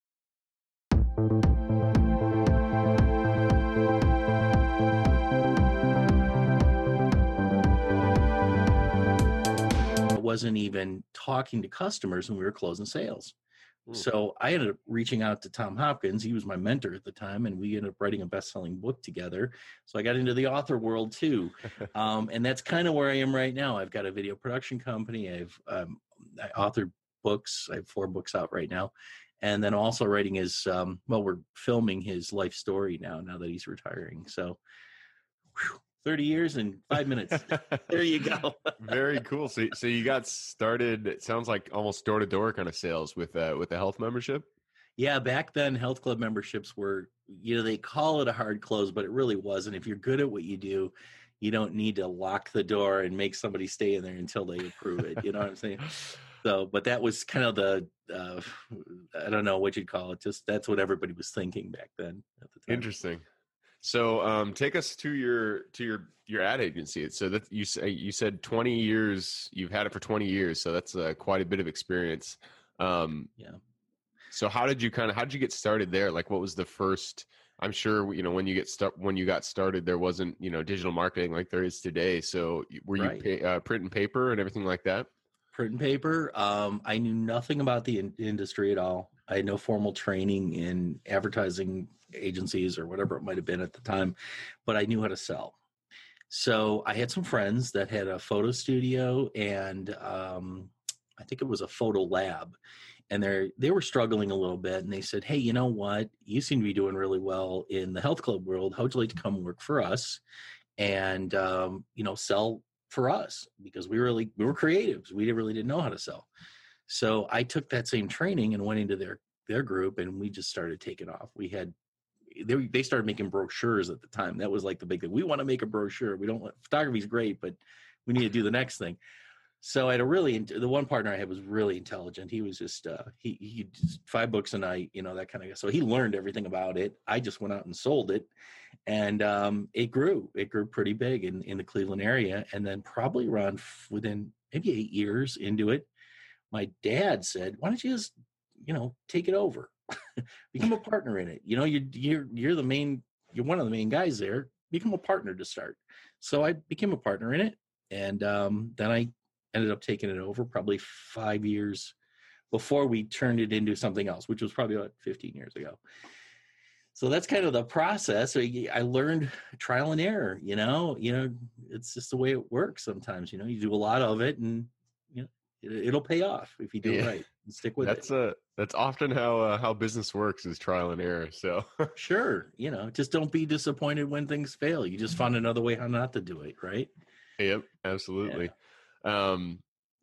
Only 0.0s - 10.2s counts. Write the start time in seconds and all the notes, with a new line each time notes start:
0.91 A1 A3 E4 C5 G5, kick
1.17 A2
1.30 A2
1.43 A1, kick
1.69 A2
1.82 A2
1.95 A1, kick
2.21 A2
2.34 A2
2.47 A1, kick
2.73 A2
2.85 A2
2.98 A1, kick
3.24 A2
3.37 A2
3.50 A1, kick
3.76 A2
3.89 A2
4.02 A1, kick
4.28 A2
4.41 A2
4.53 A1, kick
4.79 A2
4.92 A2
5.05 C2 G3, kick
5.31 C3
5.44 C3
5.57 C2, kick
5.83 C3
5.96 C3
6.09 C2, kick
6.35 C3
6.47 C3
6.60 C2, kick
6.86 C3
6.99 C3
7.12 G1 A3 D4 B4 G5, kick
7.38 G2
7.51 G2
7.64 G1, kick
7.90 G2
8.03 G2
8.16 G1, kick
8.41 G2
8.55 G2
8.67 G1, kick
8.93 G2
9.06 G2
9.19 A1 E4 C5, kick, closed hi-hat
9.45 A2, closed hi-hat
9.58 A2, closed hi-hat
9.71 A1, kick, snare, closed hi-hat
9.97 A2, closed hi-hat
10.10 A2, closed hi-hat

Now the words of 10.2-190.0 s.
wasn't even talking to customers when we were closing sales. Mm. So I ended up reaching out to Tom Hopkins. He was my mentor at the time, and we ended up writing a best-selling book together. So I got into the author world too, um, and that's kind of where I am right now. I've got a video production company. I've um, I authored books. I have four books out right now, and then also writing his um, well we're filming his life story now now that he's retiring. So whew, 30 years and five minutes. There you go. Very cool. So, so you got started it sounds like almost door-to-door kind of sales with uh, with the health membership? Yeah back then health club memberships were you know they call it a hard close but it really wasn't. If you're good at what you do you don't need to lock the door and make somebody stay in there until they approve it. You know what i'm saying so but that was kind of the uh, I don't know what you'd call it. Just that's what everybody was thinking back then. At the time. Interesting. So, um, take us to your to your your ad agency. So that you say you said twenty years. You've had it for twenty years. So that's uh, quite a bit of experience. Um, yeah. So how did you kind of how did you get started there? Like, what was the first? I'm sure you know when you get start when you got started, there wasn't you know digital marketing like there is today. So were you right. pay, uh, print and paper and everything like that? Print and paper. Um, I knew nothing about the in- industry at all. I had no formal training in advertising agencies or whatever it might have been at the time, but I knew how to sell. So I had some friends that had a photo studio and um, I think it was a photo lab, and they they were struggling a little bit. And they said, "Hey, you know what? You seem to be doing really well in the health club world. How would you like to come work for us?" and um, you know sell for us because we really we were creatives. We really didn't know how to sell. So I took that same training and went into their their group, and we just started taking off. We had they, they started making brochures at the time. That was like the big thing. We want to make a brochure. We don't photography is great, but we need to do the next thing. So I had a really the one partner I had was really intelligent. He was just uh, he he just five books a night, you know that kind of. Guy. So he learned everything about it. I just went out and sold it, and um, it grew. It grew pretty big in in the Cleveland area, and then probably around within maybe eight years into it, my dad said, "Why don't you just you know take it over, become a partner in it? You know you're you're you're the main you're one of the main guys there. Become a partner to start." So I became a partner in it, and um, then I ended up taking it over probably five years before we turned it into something else, which was probably about 15 years ago. So that's kind of the process. I learned trial and error. You know, you know, it's just the way it works. Sometimes, you know, you do a lot of it, and you know, it, will pay off if you do yeah. it right and stick with that's it. That's uh, that's often how uh, how business works is trial and error. So sure, you know, just don't be disappointed when things fail. You just find another way how not to do it. Right. Yep, absolutely. Yeah. Um,